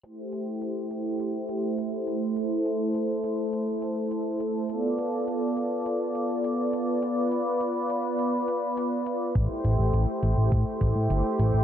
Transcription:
<<
  \new Staff \with { instrumentName = "Analog synth pad" } { \time 4/4 \key a \minor \tempo 4 = 103 << { <a e' c''>1~ | <a e' c''>1 | <b f' d''>1~ | <b f' d''>1 |
<a e' c''>1 | } \\ { g'1 | a'1~ | a'1 | b'1 |
g'1 | } >> }
  \new Staff \with { instrumentName = "Analog synth bass" } { \clef bass \time 4/4 \key a \minor r1 | r1 | r1 | r1 |
a,,16 r16 a,,16 a,,16 a,,16 r16 a,,16 a,,16 a,,16 r16 a,,16 a,16 g,,16 r16 a,,16 a,,16 | }
  \new DrumStaff \with { instrumentName = "Drums" } \drummode { \time 4/4 hh8 hh8 hh8 hh8 hh8 hh8 hh8 hh8 | hh8 hh8 hh8 hh8 hh8 hh8 hh8 hh8 | hh8 hh8 hh8 hh8 hh8 hh8 hh8 hh8 | hh8 hh8 hh8 hh8 hh8 hh8 hh8 hh8 |
<hh bd>8 hh8 hh8 hh8 <hh bd>8 <hh bd>8 hh8 hh8 | }
>>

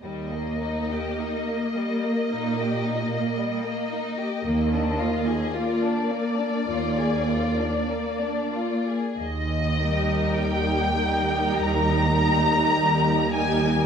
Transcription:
<<
  \new Staff \with { instrumentName = "Violin section" } { \time 4/4 \key ees \major \tempo 4 = 52 ees''1~ | ees''4 d''2. | ees''4 g''4 bes''4. aes''8 | }
  \new Staff \with { instrumentName = "Violin section" } { \time 4/4 \key ees \major g16 bes16 ees'16 g'16 ees'16 bes16 g16 bes16 ees'16 g'16 ees'16 bes16 g16 bes16 ees'16 g'16 | bes16 d'16 f'16 aes'16 f'16 d'16 bes16 d'16 f'16 aes'16 f'16 d'16 bes16 d'16 f'16 aes'16 | r8 <g' bes'>4 <g' bes'>4 <g' bes'>4 <g' bes'>8 | }
  \new Staff \with { instrumentName = "Viola section" } { \time 4/4 \key ees \major bes1 | bes1 | r8 <g ees'>4 <g ees'>4 <g ees'>4 <g ees'>8 | }
  \new Staff \with { instrumentName = "Cello section" } { \clef bass \time 4/4 \key ees \major ees,4 r4 bes,4 r4 | ees,4 r4 ees,4 r4 | ees,4 ees,4 ees,4 ees,4 | }
  \new Staff \with { instrumentName = "Double bass section" } { \clef bass \time 4/4 \key ees \major r1 | r1 | ees,4 ees,4 ees,4 ees,4 | }
>>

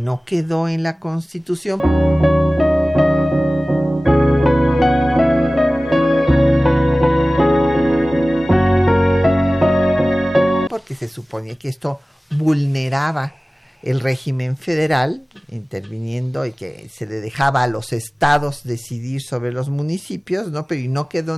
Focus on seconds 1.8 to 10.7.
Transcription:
<<
  \new Staff \with { instrumentName = "Grand piano" } { \time 6/8 \key cis \dorian \tempo 4. = 54 cis''8 cis''8 dis''8 dis''4 r8 | gis'8 b'8 fis''8 e''8 dis''8 cis''8~ | cis''8 b'8 b'8 gis'4 r8 | fis'8 ais'8 e''8 dis''4 cis''8 | }
  \new Staff \with { instrumentName = "Tonewheel organ" } { \time 6/8 \key cis \dorian << { r2. | gis'2. | ais''2.~ | ais''2. | } \\ { r2. | cis''2.~ | cis''2.~ | cis''2. | } >> }
  \new Staff \with { instrumentName = "Tonewheel organ" } { \clef bass \time 6/8 \key cis \dorian r2. | <e b>2.~ | <e b>2. | <fis cis'>2. | }
  \new Staff \with { instrumentName = "Upright piano" } { \time 6/8 \key cis \dorian <dis fis cis'>8 <dis fis cis'>8 <dis fis cis'>8 <dis fis cis'>8 <dis fis cis'>8 <dis fis cis'>8 | <e b cis'>8 <e b cis'>8 <e b cis'>8 <e b cis'>8 <b cis'>8 <e b cis'>8 | <e b cis'>8 <e b cis'>8 <e b cis'>8 <e b cis'>8 <e b cis'>8 <e b cis'>8 | <fis ais cis'>8 <fis ais cis'>8 <fis ais cis'>8 <fis ais cis'>8 <fis ais cis'>8 <fis ais cis'>8 | }
  \new Staff \with { instrumentName = "Fretless electric bass" } { \clef bass \time 6/8 \key cis \dorian dis,2. | cis,2. | cis,2. | fis,,2. | }
>>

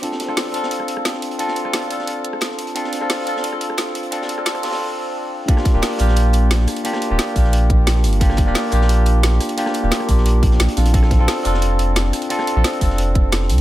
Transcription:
<<
  \new Staff \with { instrumentName = "Tine electric piano" } { \time 4/4 \key ees \lydian \tempo 4 = 176 <c' d' f' a'>8. <c' d' f' a'>8. <c' d' f' a'>2~ <c' d' f' a'>8 | <c' d' f' a'>8. <c' d' f' a'>8. <c' d' f' a'>2~ <c' d' f' a'>8 | <c' d' f' a'>8. <c' d' f' a'>8. <c' d' f' a'>2~ <c' d' f' a'>8 | <c' d' f' a'>8. <c' d' f' a'>8. <c' d' f' a'>2~ <c' d' f' a'>8 |
<bes d' f' g'>8. <bes d' f' g'>8. <bes d' f' g'>2~ <bes d' f' g'>8 | <bes d' f' g'>8. <bes d' f' g'>8. <bes d' f' g'>2~ <bes d' f' g'>8 | <bes d' f' g'>8. <bes d' f' g'>8. <bes d' f' g'>2~ <bes d' f' g'>8 | <bes d' f' g'>8. <bes d' f' g'>8. <bes d' f' g'>2 <c' d' f' a'>8 |
<c' d' f' a'>8. <c' d' f' a'>8. <c' d' f' a'>2~ <c' d' f' a'>8 | <c' d' f' a'>8. <c' d' f' a'>8. <c' d' f' a'>2~ <c' d' f' a'>8 | }
  \new Staff \with { instrumentName = "Sub bass" } { \clef bass \time 4/4 \key ees \lydian r1 | r1 | r1 | r1 |
r8. ees,,16 r8 bes,,2 r8 | r8. ees,,16 r8 bes,,2 g,,8~ | g,,8. ees,,16 r8 bes,,2 r8 | r8. ees,,16 r8 bes,,4 bes,,8 bes,,16 r16 bes,,8~ |
bes,,8. bes,,16 r8 f,,2 r8 | r8. bes,,16 r8 f,,2 d,8 | }
  \new DrumStaff \with { instrumentName = "Drums" } \drummode { \time 4/4 hh16 sn16 <hh sn>16 ss16 <hh hho sn>8 hh16 sn16 hh16 ss16 hh16 ss16 <hh sn>16 sn16 hh16 hh16 | hh16 sn16 hh16 ss16 <hh sn>16 hh16 hh16 sn16 hh8 hh16 ss16 <hh sn>16 sn16 hh16 hh16 | hh16 sn16 <hh sn>16 ss16 <hh hho sn>8 hh16 sn16 hh16 ss16 hh16 ss16 <hh sn>16 sn16 hh16 hh16 | hh16 sn16 hh16 ss16 <hh sn>16 <hh ss>16 <hh hho sn>16 <hho sn>16 r4 r4 |
<hh bd>16 <ss sn>16 <hh bd sn>8 <hh hho sn>8 <hh hho>16 sn16 hh8 hh8 <hh sn>16 sn16 <hh hho ss>16 hh16 | hh16 <ss sn>16 hh8 <hh sn>16 hh16 <hh hho bd>16 sn16 hh8 <hh bd>8 <hh sn>16 sn16 <hh hho>16 hh16 | <hh bd>16 <ss sn>16 <hh bd sn>8 <hh hho sn>8 <hh hho>16 sn16 hh8 hh8 <hh sn>16 sn16 <hh hho ss>16 hh16 | hh16 <ss sn>16 hh8 <hh sn>16 ss16 <hh hho bd>16 sn16 hh8 <hh bd>16 sn16 <hh sn>16 hh16 <hho sn>16 <hh sn>16 |
<hh bd>16 <ss sn>16 <hh bd sn>8 <hh hho sn>8 <hh hho>16 sn16 hh8 hh8 <hh sn>16 sn16 <hh hho ss>16 hh16 | hh16 <ss sn>16 hh8 <hh sn>16 hh16 <hh hho bd>16 sn16 hh8 <hh bd>8 <hh sn>16 sn16 <hh hho>8 | }
>>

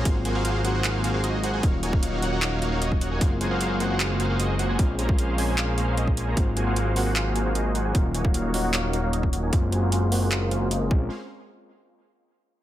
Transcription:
<<
  \new Staff \with { instrumentName = "Supersaw synth" } { \time 4/4 \key aes \mixolydian \tempo 4 = 152 <bes ges' aes'>16 r16 <bes ges' aes' c'' aes''>16 <bes ges' aes' c'' f''>16 <bes ges' aes' c'' f''>8 <bes ges' aes' c'' ges''>16 <bes ges' aes' c'' ges''>16 <bes ges' aes' c'' f''>8 <bes ges' aes' c'' f''>16 <bes ges' aes' c'' f''>16 <bes ges' aes' c'' ees''>8 <bes ges' aes' c'' ges''>16 <bes ges' aes' c'' aes''>16 | <bes ees' f''>16 r16 <bes ees' ges' des'' aes''>16 r16 <bes ees' ges' des'' f''>8 <bes ees' ges' des'' ges''>16 <bes ees' ges' des'' ges''>16 <bes ees' ges' des'' f''>8 <bes ees' ges' des'' f''>16 <bes ees' ges' des'' f''>16 <bes ees' ges' des'' ees''>8 <bes ees' ges' des'' ges''>16 <bes ees' ges' des'' aes''>16 | r8 <bes ges' aes' c'' aes''>16 <bes ges' aes' c'' f''>16 <bes ges' aes' c'' f''>8 <bes ges' aes' c'' ges''>16 <bes ges' aes' c'' ges''>16 <bes ges' aes' c'' f''>8 <bes ges' aes' c'' f''>16 <bes ges' aes' c'' f''>16 <bes ges' aes' c'' ees''>8 <bes ges' aes' c'' ges''>16 <bes ges' aes' c'' aes''>16 | <bes des' f''>16 r16 <bes des' aes' c'' bes''>16 <bes des' aes' c'' f''>16 <bes des' aes' c'' f''>8 <bes des' aes' c'' aes''>16 <bes des' aes' c'' aes''>16 <bes des' aes' c'' f''>8 <bes des' aes' c'' f''>16 <bes des' aes' c'' f''>16 <bes des' aes' c'' ees''>8 <bes des' aes' c'' aes''>16 <bes des' aes' c'' bes''>16 |
<bes ges' aes' c'' f''>16 r16 <bes ges' aes' c'' aes''>16 <bes ges' aes' c'' f''>16 <bes ges' aes' c'' f''>8 <bes ges' aes' c'' ges''>16 <bes ges' aes' c'' ges''>16 <bes ges' aes' c'' f''>8 <bes ges' aes' c'' f''>16 <bes ges' aes' c'' f''>16 <bes ges' aes' c'' ees''>8 <bes ges' aes' c'' ges''>16 <bes ges' aes' c'' aes''>16 | ges'16 r16 <bes ees' ges' des'' aes''>16 <bes des'' f''>16 <bes ees' ges' des'' f''>8 <bes ees' ges' des'' ges''>16 <bes ees' ges' des'' ges''>16 <bes ees' ges' des'' f''>8 <bes ees' ges' des'' f''>16 <bes ees' ges' des'' f''>16 <bes ees' ges' des'' ees''>8 <bes ees' ges' des'' ges''>16 <bes ees' ges' des'' aes''>16 | ges'16 r16 <bes ges' aes' c'' aes''>16 <bes ges' aes' c'' f''>16 <bes ges' aes' c'' f''>8 <bes ges' aes' c'' ges''>16 <bes ges' aes' c'' ges''>16 <bes ges' aes' c'' f''>8 <bes ges' aes' c'' f''>16 <bes ges' aes' c'' f''>16 <bes ges' aes' c'' ees''>8 <bes des' aes' c''>8 | r1 | }
  \new Staff \with { instrumentName = "Tine electric piano" } { \time 4/4 \key aes \mixolydian <ges bes c' f'>4. <ges bes c' ges'>2~ <ges bes c' ges'>8 | <ges bes des' f'>4. <ges bes des' ges'>2~ <ges bes des' ges'>8 | <aes bes c' f'>4. <aes bes c' ges'>2~ <aes bes c' ges'>8 | <aes c' des' f'>4. <aes c' des' aes'>2~ <aes c' des' aes'>8 |
<ges bes c' f'>4. <ges bes c' ges'>2~ <ges bes c' ges'>8 | <ges bes des' f'>4. <ges bes des' ges'>2~ <ges bes des' ges'>8 | <aes bes c' f'>4. <aes bes c' ges'>2 <aes c' des' f'>8 | r1 | }
  \new Staff \with { instrumentName = "Analog synth bass" } { \clef bass \time 4/4 \key aes \mixolydian aes,,1 | ees,,1 | ges,,1 | bes,,1 |
aes,,1 | ees,,1 | ges,,2.~ ges,,8 bes,,8 | r1 | }
  \new DrumStaff \with { instrumentName = "Drums" } \drummode { \time 4/4 <hh bd>8 hh8 hh8 hh8 <hc hh>8 hh8 hh8 hh8 | <hh bd>8 hh16 bd16 hh8 hh8 <hc hh>8 hh8 hh16 bd16 hh8 | <hh bd>8 hh8 hh8 hh8 <hc hh>8 hh8 hh8 hh8 | <hh bd>8 hh16 bd16 hh8 hho8 <hc hh>8 hh8 hh16 bd16 hh8 |
<hh bd>8 hh8 hh8 hho8 <hc hh>8 hh8 hh8 hh8 | <hh bd>8 hh16 bd16 hh8 hho8 <hc hh>8 hh8 hh16 bd16 hh8 | <hh bd>8 hh8 hh8 hho8 <hc hh>8 hh8 hh8 bd8 | r4 r4 r4 r4 | }
>>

